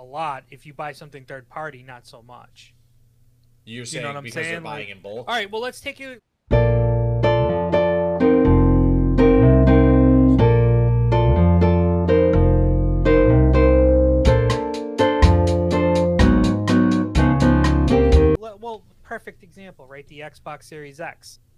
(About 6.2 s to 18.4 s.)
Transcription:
6.51 upright bass A#1, nylon-string guitar A#3 F4 A4 D5
7.23 nylon-string guitar F4 A4 D5
7.48 upright bass F2, nylon-string guitar F3
7.72 nylon-string guitar F4 A4 D5
8.20 nylon-string guitar C4 D#4 A#4
8.45 upright bass F1, nylon-string guitar F3
9.18 nylon-string guitar C4 D#4 A#4
9.41 upright bass C2, nylon-string guitar C3
9.67 nylon-string guitar C4 D#4 A#4
10.38 upright bass A#1, nylon-string guitar A#3 F4 A4 D5
11.12 nylon-string guitar F4 A4 D5
11.36 upright bass F2, nylon-string guitar F3
11.61 nylon-string guitar F4 A4 D5
12.08 nylon-string guitar D#4 A#4 C5
12.33 upright bass F1, nylon-string guitar F3
13.05 nylon-string guitar D#4 A#4 C5
13.29 upright bass C2, nylon-string guitar C3
13.53 nylon-string guitar D#4 A#4 C5
14.25 upright bass A#1, nylon-string guitar A#3 D4 A4 C5, kick, closed hi-hat
14.50 cross-stick, closed hi-hat
14.74 closed hi-hat
14.98 nylon-string guitar D4 A4 C5, closed hi-hat
15.22 upright bass F2, nylon-string guitar F3, kick, cross-stick, closed hi-hat
15.47 closed hi-hat
15.71 nylon-string guitar D4 A4 C5, closed hi-hat
15.96 closed hi-hat
16.19 upright bass G#1, nylon-string guitar G#2 F#3 B3 D#4, kick, cross-stick, closed hi-hat
16.44 closed hi-hat
16.68 nylon-string guitar F#3 B3 D#4, cross-stick, closed hi-hat
16.92 closed hi-hat
17.15 upright bass C#2, nylon-string guitar C#3 F3 B3 D#4, kick, closed hi-hat
17.40 nylon-string guitar F3 B3 D#4, closed hi-hat
17.64 cross-stick, closed hi-hat
17.88 nylon-string guitar A#3 C4 G4, kick, closed hi-hat
18.12 upright bass D#2, nylon-string guitar D#3, kick, closed hi-hat

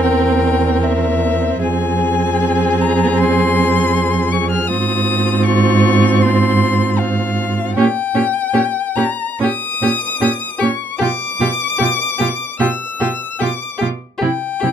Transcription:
Already playing: cello E2, viola C4, violin A#4
0.03 violin G5
0.83 violin E5
1.61 cello F2, viola C4, violin G#4 G#5
2.80 violin A#5
3.18 violin C6
4.32 violin C#6
4.51 violin F6
4.67 cello G#2, viola C4, violin F4 D#6
5.45 violin C#6
6.22 violin C6
6.99 violin F5
7.75 cello A#2, viola C#4, violin G4 G5
8.14 cello A#2, viola C#4, violin G4
8.53 cello A#2, viola C#4, violin G4
8.95 cello A#2, viola C#4, violin G4 A#5
9.39 cello A#2, viola C#4, violin G4 D#6
9.81 cello A#2, viola C#4, violin G4
10.21 cello A#2, viola C#4, violin G4
10.58 cello A#2, violin G4 C#6
10.62 viola C#4
10.98 cello B2, viola F4, violin G4 D6
11.40 cello B2, viola F4, violin G4
11.78 cello B2, viola F4, violin G4
12.18 cello B2, viola F4, violin G4
12.60 cello B2, viola F4, violin G4 E6
13.00 cello B2, viola F4, violin G4
13.39 cello B2, viola F4, violin G4 D6
13.78 viola F4, violin G4
13.82 cello B2
14.18 cello C3, viola E4, violin G4 G5
14.60 cello C3, viola E4, violin G4

